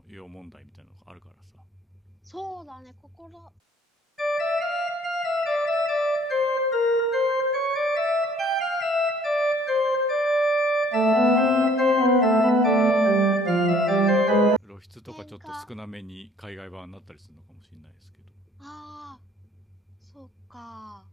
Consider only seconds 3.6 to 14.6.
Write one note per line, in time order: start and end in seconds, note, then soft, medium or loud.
4.18 4.37 D5 medium
4.40 4.58 E5 medium
4.61 4.87 F5 medium
5.04 5.22 F5 medium
5.24 5.43 E5 medium
5.46 5.64 D5 medium
5.67 5.85 E5 medium
5.88 6.14 D5 medium
6.31 6.57 C5 medium
6.72 6.98 A#4 medium
7.13 7.40 C5 medium
7.54 7.73 C#5 medium
7.75 7.95 D5 medium
7.96 8.23 E5 medium
8.39 8.58 G5 medium
8.60 8.79 F5 medium
8.82 9.08 E5 medium
9.24 9.51 D5 medium
9.68 9.94 C5 medium
10.09 10.83 D5 medium
10.93 11.12 A3 medium
10.93 11.67 E5 medium
11.15 11.34 B3 medium
11.37 11.63 C4 medium
11.79 11.98 C4 medium
11.79 12.05 C5 medium
12.00 12.18 B3 medium
12.22 12.40 A3 medium
12.22 12.48 E5 medium
12.44 12.61 B3 medium
12.64 12.90 A3 medium
12.64 13.36 D5 medium
13.06 13.31 G3 medium
13.47 13.73 F3 medium
13.47 13.65 F5 medium
13.68 13.86 E5 medium
13.88 14.14 G3 medium
13.88 14.06 D5 medium
14.08 14.27 C5 medium
14.28 14.47 G#3 medium
14.28 14.55 B4 medium
14.52 14.56 A3 medium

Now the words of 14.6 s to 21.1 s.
露出とかちょっと少なめに海外版になったりするのかもしれないですけどああ。そうか。